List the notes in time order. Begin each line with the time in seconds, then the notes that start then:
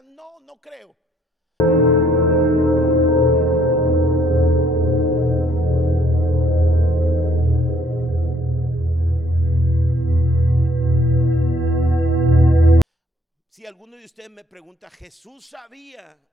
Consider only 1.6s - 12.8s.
Already playing: E2 B2 E3 D#4 A4 C5
7.19 E2 B2